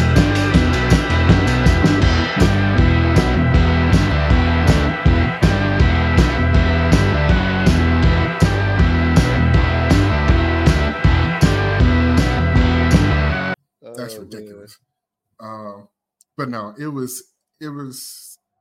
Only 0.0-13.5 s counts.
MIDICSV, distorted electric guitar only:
0, 0, Header, 1, 3, 480
1, 0, Start_track
1, 0, Key_signature, 1, "minor"
1, 0, Tempo, 375235
1, 688, Time_signature, 4, 2, 24, 8
1, 17324, End_track
2, 0, Start_track
2, 0, Title_t, "Distorted electric guitar"
2, 0, Program_c, 0, 30
2, 0, Note_on_c, 0, 40, 72
2, 0, Note_on_c, 0, 47, 66
2, 147, Note_off_c, 0, 40, 0
2, 152, Note_off_c, 0, 47, 0
2, 203, Note_on_c, 0, 50, 95
2, 208, Note_on_c, 0, 43, 91
2, 215, Note_on_c, 0, 55, 105
2, 675, Note_off_c, 0, 43, 0
2, 678, Note_off_c, 0, 50, 0
2, 681, Note_on_c, 0, 40, 95
2, 684, Note_off_c, 0, 55, 0
2, 701, Note_on_c, 0, 47, 95
2, 712, Note_on_c, 0, 52, 99
2, 896, Note_off_c, 0, 47, 0
2, 911, Note_on_c, 0, 47, 88
2, 917, Note_off_c, 0, 40, 0
2, 923, Note_off_c, 0, 52, 0
2, 928, Note_on_c, 0, 54, 101
2, 941, Note_on_c, 0, 59, 96
2, 1152, Note_off_c, 0, 47, 0
2, 1160, Note_off_c, 0, 54, 0
2, 1166, Note_off_c, 0, 59, 0
2, 1401, Note_on_c, 0, 40, 92
2, 1406, Note_on_c, 0, 47, 97
2, 1414, Note_on_c, 0, 52, 97
2, 1629, Note_off_c, 0, 40, 0
2, 1634, Note_on_c, 0, 42, 95
2, 1639, Note_off_c, 0, 47, 0
2, 1641, Note_off_c, 0, 52, 0
2, 1646, Note_on_c, 0, 54, 108
2, 1650, Note_on_c, 0, 49, 96
2, 1852, Note_off_c, 0, 54, 0
2, 1859, Note_off_c, 0, 49, 0
2, 1864, Note_on_c, 0, 47, 102
2, 1867, Note_on_c, 0, 54, 103
2, 1872, Note_off_c, 0, 42, 0
2, 1881, Note_on_c, 0, 59, 106
2, 2095, Note_off_c, 0, 47, 0
2, 2109, Note_off_c, 0, 54, 0
2, 2110, Note_on_c, 0, 47, 102
2, 2112, Note_on_c, 0, 40, 91
2, 2116, Note_off_c, 0, 59, 0
2, 2124, Note_on_c, 0, 52, 100
2, 2325, Note_off_c, 0, 40, 0
2, 2330, Note_on_c, 0, 43, 94
2, 2338, Note_off_c, 0, 47, 0
2, 2340, Note_off_c, 0, 52, 0
2, 2343, Note_on_c, 0, 50, 94
2, 2345, Note_on_c, 0, 55, 96
2, 2550, Note_off_c, 0, 43, 0
2, 2555, Note_on_c, 0, 40, 81
2, 2567, Note_off_c, 0, 50, 0
2, 2572, Note_on_c, 0, 47, 99
2, 2574, Note_off_c, 0, 55, 0
2, 2579, Note_on_c, 0, 52, 95
2, 2791, Note_off_c, 0, 40, 0
2, 2821, Note_off_c, 0, 47, 0
2, 2825, Note_off_c, 0, 52, 0
2, 3026, Note_on_c, 0, 43, 94
2, 3043, Note_on_c, 0, 50, 85
2, 3051, Note_on_c, 0, 55, 97
2, 3516, Note_off_c, 0, 43, 0
2, 3521, Note_on_c, 0, 40, 88
2, 3523, Note_off_c, 0, 50, 0
2, 3528, Note_off_c, 0, 55, 0
2, 3528, Note_on_c, 0, 47, 95
2, 3533, Note_on_c, 0, 52, 98
2, 4005, Note_off_c, 0, 47, 0
2, 4016, Note_off_c, 0, 40, 0
2, 4020, Note_on_c, 0, 47, 94
2, 4022, Note_off_c, 0, 52, 0
2, 4037, Note_on_c, 0, 59, 98
2, 4041, Note_on_c, 0, 54, 98
2, 4266, Note_off_c, 0, 47, 0
2, 4274, Note_off_c, 0, 59, 0
2, 4276, Note_off_c, 0, 54, 0
2, 4287, Note_on_c, 0, 40, 60
2, 4303, Note_on_c, 0, 47, 66
2, 4478, Note_off_c, 0, 40, 0
2, 4487, Note_off_c, 0, 47, 0
2, 4510, Note_on_c, 0, 40, 94
2, 4528, Note_on_c, 0, 47, 92
2, 4531, Note_on_c, 0, 52, 97
2, 4992, Note_off_c, 0, 40, 0
2, 4996, Note_off_c, 0, 47, 0
2, 4999, Note_on_c, 0, 43, 91
2, 5002, Note_off_c, 0, 52, 0
2, 5002, Note_on_c, 0, 50, 94
2, 5020, Note_on_c, 0, 55, 88
2, 5231, Note_off_c, 0, 50, 0
2, 5236, Note_off_c, 0, 43, 0
2, 5245, Note_off_c, 0, 55, 0
2, 5246, Note_on_c, 0, 50, 91
2, 5250, Note_on_c, 0, 57, 97
2, 5261, Note_on_c, 0, 62, 114
2, 5479, Note_on_c, 0, 40, 99
2, 5480, Note_off_c, 0, 50, 0
2, 5482, Note_off_c, 0, 57, 0
2, 5487, Note_off_c, 0, 62, 0
2, 5493, Note_on_c, 0, 47, 99
2, 5504, Note_on_c, 0, 52, 103
2, 5935, Note_off_c, 0, 47, 0
2, 5941, Note_on_c, 0, 50, 90
2, 5953, Note_off_c, 0, 52, 0
2, 5957, Note_off_c, 0, 40, 0
2, 5958, Note_on_c, 0, 57, 99
2, 5964, Note_on_c, 0, 62, 100
2, 6188, Note_off_c, 0, 50, 0
2, 6196, Note_off_c, 0, 57, 0
2, 6200, Note_off_c, 0, 62, 0
2, 6465, Note_on_c, 0, 40, 94
2, 6481, Note_on_c, 0, 47, 94
2, 6483, Note_on_c, 0, 52, 94
2, 6683, Note_off_c, 0, 40, 0
2, 6698, Note_off_c, 0, 47, 0
2, 6699, Note_off_c, 0, 52, 0
2, 6937, Note_on_c, 0, 43, 92
2, 6948, Note_on_c, 0, 50, 96
2, 6957, Note_on_c, 0, 55, 98
2, 7407, Note_off_c, 0, 43, 0
2, 7412, Note_off_c, 0, 50, 0
2, 7417, Note_off_c, 0, 55, 0
2, 7423, Note_on_c, 0, 40, 90
2, 7433, Note_on_c, 0, 47, 103
2, 7439, Note_on_c, 0, 52, 110
2, 7881, Note_off_c, 0, 47, 0
2, 7890, Note_off_c, 0, 40, 0
2, 7897, Note_on_c, 0, 47, 89
2, 7898, Note_off_c, 0, 52, 0
2, 7912, Note_on_c, 0, 54, 93
2, 7918, Note_on_c, 0, 59, 103
2, 8127, Note_off_c, 0, 47, 0
2, 8134, Note_off_c, 0, 54, 0
2, 8137, Note_on_c, 0, 40, 64
2, 8138, Note_off_c, 0, 59, 0
2, 8160, Note_on_c, 0, 47, 69
2, 8326, Note_off_c, 0, 40, 0
2, 8338, Note_off_c, 0, 47, 0
2, 8356, Note_on_c, 0, 40, 86
2, 8378, Note_on_c, 0, 52, 99
2, 8384, Note_on_c, 0, 47, 100
2, 8837, Note_off_c, 0, 40, 0
2, 8848, Note_off_c, 0, 52, 0
2, 8851, Note_off_c, 0, 47, 0
2, 8860, Note_on_c, 0, 43, 84
2, 8875, Note_on_c, 0, 50, 92
2, 8881, Note_on_c, 0, 55, 103
2, 9089, Note_off_c, 0, 43, 0
2, 9096, Note_off_c, 0, 50, 0
2, 9100, Note_off_c, 0, 55, 0
2, 9113, Note_on_c, 0, 50, 89
2, 9121, Note_on_c, 0, 57, 88
2, 9133, Note_on_c, 0, 62, 99
2, 9336, Note_off_c, 0, 50, 0
2, 9340, Note_off_c, 0, 57, 0
2, 9346, Note_off_c, 0, 62, 0
2, 9353, Note_on_c, 0, 42, 91
2, 9369, Note_on_c, 0, 49, 85
2, 9374, Note_on_c, 0, 54, 105
2, 9804, Note_off_c, 0, 42, 0
2, 9810, Note_on_c, 0, 40, 94
2, 9817, Note_off_c, 0, 54, 0
2, 9820, Note_off_c, 0, 49, 0
2, 9822, Note_on_c, 0, 52, 95
2, 9825, Note_on_c, 0, 47, 87
2, 10275, Note_off_c, 0, 40, 0
2, 10283, Note_off_c, 0, 47, 0
2, 10290, Note_off_c, 0, 52, 0
2, 10291, Note_on_c, 0, 40, 86
2, 10298, Note_on_c, 0, 47, 100
2, 10308, Note_on_c, 0, 52, 106
2, 10495, Note_off_c, 0, 40, 0
2, 10529, Note_off_c, 0, 47, 0
2, 10534, Note_off_c, 0, 52, 0
2, 10772, Note_on_c, 0, 50, 88
2, 10775, Note_on_c, 0, 43, 88
2, 10789, Note_on_c, 0, 55, 101
2, 11224, Note_off_c, 0, 43, 0
2, 11229, Note_on_c, 0, 40, 90
2, 11233, Note_off_c, 0, 50, 0
2, 11238, Note_off_c, 0, 55, 0
2, 11238, Note_on_c, 0, 47, 100
2, 11243, Note_on_c, 0, 52, 100
2, 11711, Note_off_c, 0, 47, 0
2, 11714, Note_off_c, 0, 40, 0
2, 11721, Note_off_c, 0, 52, 0
2, 11726, Note_on_c, 0, 47, 91
2, 11738, Note_on_c, 0, 54, 85
2, 11749, Note_on_c, 0, 59, 100
2, 11958, Note_off_c, 0, 47, 0
2, 11969, Note_off_c, 0, 54, 0
2, 11969, Note_on_c, 0, 40, 65
2, 11973, Note_on_c, 0, 47, 73
2, 11974, Note_off_c, 0, 59, 0
2, 12164, Note_off_c, 0, 40, 0
2, 12166, Note_off_c, 0, 47, 0
2, 12204, Note_on_c, 0, 40, 94
2, 12217, Note_on_c, 0, 47, 96
2, 12224, Note_on_c, 0, 52, 94
2, 12682, Note_off_c, 0, 40, 0
2, 12689, Note_off_c, 0, 47, 0
2, 12692, Note_off_c, 0, 52, 0
2, 12704, Note_on_c, 0, 43, 83
2, 12705, Note_on_c, 0, 50, 98
2, 12714, Note_on_c, 0, 55, 99
2, 12900, Note_off_c, 0, 50, 0
2, 12916, Note_on_c, 0, 50, 97
2, 12922, Note_off_c, 0, 55, 0
2, 12927, Note_on_c, 0, 57, 101
2, 12932, Note_off_c, 0, 43, 0
2, 12944, Note_on_c, 0, 62, 99
2, 13158, Note_off_c, 0, 50, 0
2, 13164, Note_off_c, 0, 57, 0
2, 13172, Note_off_c, 0, 62, 0
2, 13181, Note_on_c, 0, 40, 90
2, 13189, Note_on_c, 0, 47, 99
2, 13196, Note_on_c, 0, 52, 100
2, 13651, Note_off_c, 0, 40, 0
2, 13654, Note_off_c, 0, 47, 0
2, 13658, Note_off_c, 0, 52, 0
2, 13660, Note_on_c, 0, 50, 91
2, 13673, Note_on_c, 0, 57, 98
2, 13679, Note_on_c, 0, 62, 91
2, 13890, Note_off_c, 0, 50, 0
2, 13897, Note_off_c, 0, 57, 0
2, 13900, Note_off_c, 0, 62, 0
2, 14134, Note_on_c, 0, 40, 90
2, 14146, Note_on_c, 0, 47, 100
2, 14168, Note_on_c, 0, 52, 105
2, 14362, Note_off_c, 0, 40, 0
2, 14373, Note_off_c, 0, 47, 0
2, 14384, Note_off_c, 0, 52, 0
2, 14618, Note_on_c, 0, 50, 96
2, 14621, Note_on_c, 0, 43, 83
2, 14637, Note_on_c, 0, 55, 91
2, 15089, Note_off_c, 0, 50, 0
2, 15091, Note_off_c, 0, 43, 0
2, 15098, Note_off_c, 0, 55, 0
2, 15101, Note_on_c, 0, 40, 90
2, 15110, Note_on_c, 0, 47, 97
2, 15119, Note_on_c, 0, 52, 103
2, 15570, Note_off_c, 0, 40, 0
2, 15575, Note_off_c, 0, 47, 0
2, 15579, Note_off_c, 0, 52, 0
2, 15602, Note_on_c, 0, 47, 96
2, 15611, Note_on_c, 0, 54, 91
2, 15625, Note_on_c, 0, 59, 96
2, 15818, Note_off_c, 0, 47, 0
2, 15820, Note_on_c, 0, 40, 60
2, 15825, Note_off_c, 0, 54, 0
2, 15832, Note_off_c, 0, 59, 0
2, 15833, Note_on_c, 0, 47, 73
2, 16009, Note_off_c, 0, 40, 0
2, 16015, Note_off_c, 0, 47, 0
2, 16049, Note_on_c, 0, 40, 90
2, 16059, Note_on_c, 0, 47, 102
2, 16073, Note_on_c, 0, 52, 112
2, 16523, Note_off_c, 0, 40, 0
2, 16528, Note_off_c, 0, 47, 0
2, 16535, Note_off_c, 0, 52, 0
2, 16536, Note_on_c, 0, 43, 83
2, 16542, Note_on_c, 0, 50, 100
2, 16556, Note_on_c, 0, 55, 102
2, 16757, Note_off_c, 0, 50, 0
2, 16767, Note_off_c, 0, 43, 0
2, 16768, Note_off_c, 0, 55, 0
2, 16772, Note_on_c, 0, 50, 89
2, 16773, Note_on_c, 0, 57, 91
2, 16781, Note_on_c, 0, 62, 97
2, 17003, Note_on_c, 0, 42, 91
2, 17004, Note_off_c, 0, 50, 0
2, 17005, Note_off_c, 0, 57, 0
2, 17009, Note_off_c, 0, 62, 0
2, 17016, Note_on_c, 0, 49, 100
2, 17031, Note_on_c, 0, 54, 98
2, 17324, Note_off_c, 0, 42, 0
2, 17324, Note_off_c, 0, 49, 0
2, 17324, Note_off_c, 0, 54, 0
2, 17324, End_track
3, 0, Start_track
3, 0, Title_t, "Muted distorted electric guitar strokes"
3, 1178, Note_on_c, 9, 29, 61
3, 1306, Note_off_c, 9, 29, 0
3, 2807, Note_on_c, 9, 29, 57
3, 2935, Note_off_c, 9, 29, 0
3, 6235, Note_on_c, 9, 29, 57
3, 6363, Note_off_c, 9, 29, 0
3, 6698, Note_on_c, 9, 29, 55
3, 6826, Note_off_c, 9, 29, 0
3, 10510, Note_on_c, 9, 29, 54
3, 10638, Note_off_c, 9, 29, 0
3, 13912, Note_on_c, 9, 29, 57
3, 14040, Note_off_c, 9, 29, 0
3, 14377, Note_on_c, 9, 29, 57
3, 14505, Note_off_c, 9, 29, 0
3, 17324, End_track
0, 0, End_of_file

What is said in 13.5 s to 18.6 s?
that's oh, ridiculous. Um, but no, it was it was